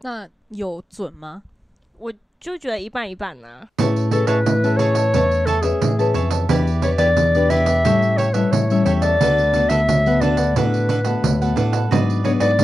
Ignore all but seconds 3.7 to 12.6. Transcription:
3.78 A2 A3 C#4 G#4 B4 C#5 E5 A5, pandeiro
3.96 pandeiro
4.11 C#4 G#4 A4 B4 C#5 E5 A5, pandeiro
4.27 A2 G#4 B4 C#5 E5 A5, pandeiro
4.46 A2 E3, pandeiro
4.63 C#4 G#4 B4 C#5 E5 A5, pandeiro
4.77 G#4 C#5 E5 A5, pandeiro
4.95 C#5 E5 A5, pandeiro
5.13 E2 A3 C#4 B4 C#5 E5 A5, pandeiro
5.31 pandeiro
5.46 G#4 A4 C#5 E5 A5, pandeiro
5.62 C#4 G#4 B4 C#5 E5, pandeiro
5.81 A2 E3, pandeiro
5.99 C#4 G#4 B4 C#5 E5 A5, pandeiro
6.14 F2 G#4 C#5 E5 A5, pandeiro
6.30 C#5 E5 A5, pandeiro
6.49 E2 E3 D4 E4 G4 B4 D5, pandeiro
6.67 pandeiro
6.82 D4 E4 G4 B4 C#5 D5, pandeiro
6.98 E2 E4 G4 B4 D5, pandeiro
7.17 E2 B2, pandeiro
7.35 D4 G4 B4 D5, pandeiro
7.50 E4 G4 B4 D5 E5, pandeiro
7.66 G4 B4 D5, pandeiro
7.85 A2 G3 C#4 E4 G4 A4 C#5 E5, pandeiro
8.02 pandeiro
8.17 G4 A4 C#5 E5, pandeiro
8.34 G3 C#4 E4 A4 B4 C#5 E5, pandeiro
8.52 A2 E3 C#5, pandeiro
8.70 G3 C#4 E4 A4 C#5 E5, pandeiro
8.85 E2 G4 A4 C#5 E5, pandeiro
9.02 A4 C#5 D5 E5, pandeiro
9.21 D2 D3 A3 B3 D4 F#4 A4 B4 F#5, pandeiro
9.38 pandeiro
9.54 A3 B3 D4 F#4 A4 B4 F#5, pandeiro
9.69 D2 D4 A4 B4 E5 F#5, pandeiro
9.88 D2 A2, pandeiro
10.06 A3 B3 F#4 A4 B4 F#5, pandeiro
10.21 D4 A4 B4 D5 F#5, pandeiro
10.37 A4 B4 F#5, pandeiro
10.56 A2 D3 A3 B3 D4 F#4 A4 B4 F#5, pandeiro
10.74 pandeiro
10.89 D4 A4 B4 F#5, pandeiro
11.05 A3 B3 F#4 A4 B4 F#5, pandeiro
11.23 D2 A2, pandeiro
11.41 A3 B3 F#4 A4 B4 F#5, pandeiro
11.56 A2 D4 A4 B4 F#5, pandeiro
11.72 A4 B4 F#5, pandeiro
11.91 G#2 F#3 B3 D4 F#4 G#4 B4 D5, pandeiro
12.10 pandeiro
12.24 F#3 B3 D4 F#4 G#4 B4 C#5 D5, pandeiro
12.40 G#2 F#4 G#4 B4 D5, pandeiro
12.58 G#2, pandeiro

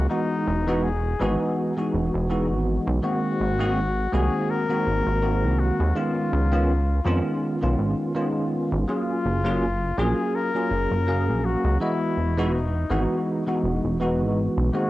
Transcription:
0.09 E3 G#3 B3 D#4 F#4
0.48 E1
0.67 E3 G#3 B3 D#4 F#4
0.83 G#4
1.20 G#1 E3 G#3 B3 D#4 F#4
1.77 E3 G#3 B3 D#4 F#4
1.94 E1
2.14 E1
2.29 E3 G#3 B3 D#4 F#4
2.50 G#1
2.87 B1
3.02 D#3 G#3 A#3 C4 F#4
3.40 G#1
3.59 D#3 G#3 A#3 C4 F#4
4.12 C2 D#3 G#3 A#3 C4 F#4 G#4
4.50 A#4
4.69 D#3 G#3 A#3 C4 F#4
4.87 G#1
5.07 G#1
5.22 D#3 G#3 A#3 C4 F#4
5.43 C2
5.59 F#4
5.80 D#2
5.95 D#3 G#3 B3 C#4 F4
6.33 C#2
6.51 D#3 G#3 B3 C#4 F4
7.05 F2 D#3 G#3 B3 C#4 F4
7.61 B1 D#3 G#3 B3 C#4 F4
7.79 G#1
8.15 D#3 G#3 B3 C#4 F4
8.72 G#1
8.88 F#3 A#3 C#4 F4 G#4
9.25 F#1
9.44 F#3 A#3 C#4 F4 G#4
9.98 A#1 F#3 A#3 C#4 F4 G#4
10.35 A#4
10.54 F#3 A#3 C#4 F4 G#4
10.71 F#1
10.91 F#1
11.07 F#3 A#3 C#4 G#4 F5
11.28 A#1
11.45 F#4
11.64 C#2
11.80 E3 G#3 B3 E4 F#4 D#5
12.17 E1
12.37 E3 G#3 B3 D#4 F#4
12.54 D#4
12.90 G#1 E3 G#3 B3 D#4 F#4
13.47 E3 G#3 B3 D#4 F#4
13.64 E1
13.84 E1
14.00 E3 G#3 B3 D#4 F#4
14.20 G#1
14.57 B1
14.73 D#3 G#3 A#3 C4 F#4

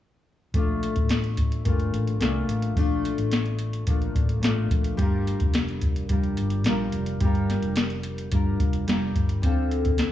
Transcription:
0.54 A#1 A3 D4 F4, kick, closed hi-hat
0.83 closed hi-hat
0.96 A1, kick, closed hi-hat
1.09 snare, closed hi-hat
1.24 closed hi-hat
1.37 kick, closed hi-hat
1.52 closed hi-hat
1.65 G1 A#2 A3 D4 F4, kick, closed hi-hat
1.80 closed hi-hat
1.93 A1, closed hi-hat
2.07 closed hi-hat
2.20 C2 A#2 A3 D4 F4, snare, closed hi-hat
2.48 A1, closed hi-hat
2.62 closed hi-hat
2.76 A#1 A3 D4 F4, kick, closed hi-hat
3.05 closed hi-hat
3.18 A1, closed hi-hat
3.32 snare, closed hi-hat
3.46 closed hi-hat
3.59 closed hi-hat
3.73 closed hi-hat
3.86 A#1 A#2 A3 D4 F4, kick, closed hi-hat
4.02 closed hi-hat
4.15 A1, kick, closed hi-hat
4.29 closed hi-hat
4.42 A1 A#2 A3 D4 F4, snare, closed hi-hat
4.71 A#1, kick, closed hi-hat
4.84 closed hi-hat
4.97 G1 G3 D4 F4, kick, closed hi-hat
5.02 A#4
5.27 closed hi-hat
5.40 F1, kick, closed hi-hat
5.54 snare, closed hi-hat
5.68 closed hi-hat
5.81 kick, closed hi-hat
5.96 closed hi-hat
6.09 F1 G3 D4 F4 A#4, kick, closed hi-hat
6.23 closed hi-hat
6.37 G1, closed hi-hat
6.50 closed hi-hat
6.64 A#1 G3 D4 F4, snare, closed hi-hat
6.68 A#4
6.92 F1, closed hi-hat
7.06 closed hi-hat
7.20 G1 G3 D4 F4, kick, closed hi-hat
7.25 A#4
7.35 closed hi-hat
7.50 snare, closed hi-hat
7.62 F1, closed hi-hat
7.76 snare, closed hi-hat
7.90 closed hi-hat
8.03 closed hi-hat
8.18 closed hi-hat
8.31 G1 G3 D4 F4 A#4, kick, closed hi-hat
8.60 F1, kick, closed hi-hat
8.73 closed hi-hat
8.87 F1 G3 D4 F4 A#4, snare, closed hi-hat
9.15 G1, kick, closed hi-hat
9.29 closed hi-hat
9.42 D2 D3 C4 F4, kick, closed hi-hat
9.46 A4
9.71 closed hi-hat
9.85 C2, kick, closed hi-hat
9.98 snare, closed hi-hat

